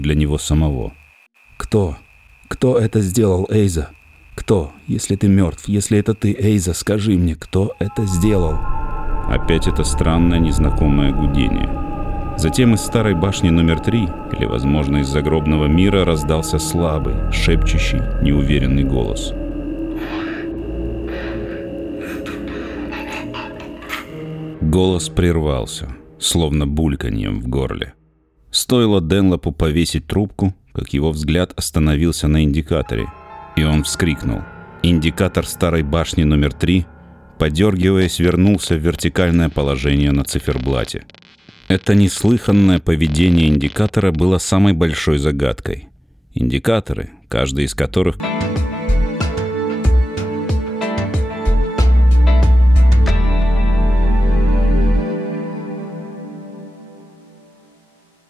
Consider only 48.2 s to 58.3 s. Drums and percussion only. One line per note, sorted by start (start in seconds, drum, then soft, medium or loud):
48.40 mid tom medium
48.56 kick loud
48.56 closed hi-hat medium
48.88 closed hi-hat soft
49.20 kick loud
49.20 cross-stick medium
49.20 closed hi-hat medium
49.37 mid tom medium
49.84 kick loud
49.84 closed hi-hat medium
50.17 closed hi-hat soft
50.17 mid tom medium
50.49 kick loud
50.49 closed hi-hat medium
50.81 closed hi-hat soft
50.98 mid tom medium
51.14 kick loud
51.14 closed hi-hat medium
51.45 closed hi-hat soft
51.78 kick loud
51.78 cross-stick medium
51.78 closed hi-hat medium
52.11 closed hi-hat soft
52.43 kick loud
52.43 closed hi-hat medium
52.43 mid tom medium
52.76 closed hi-hat soft
52.92 mid tom medium
53.07 snare loud
53.07 clap medium
53.07 floor tom loud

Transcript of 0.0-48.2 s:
для него самого. «Кто? Кто это сделал, Эйза? Кто? Если ты мертв, если это ты, Эйза, скажи мне, кто это сделал?» Опять это странное незнакомое гудение– Затем из старой башни номер три, или, возможно, из загробного мира, раздался слабый, шепчущий, неуверенный голос. Голос прервался, словно бульканьем в горле. Стоило Денлопу повесить трубку, как его взгляд остановился на индикаторе, и он вскрикнул. Индикатор старой башни номер три, подергиваясь, вернулся в вертикальное положение на циферблате– это неслыханное поведение индикатора было самой большой загадкой. Индикаторы, каждый из которых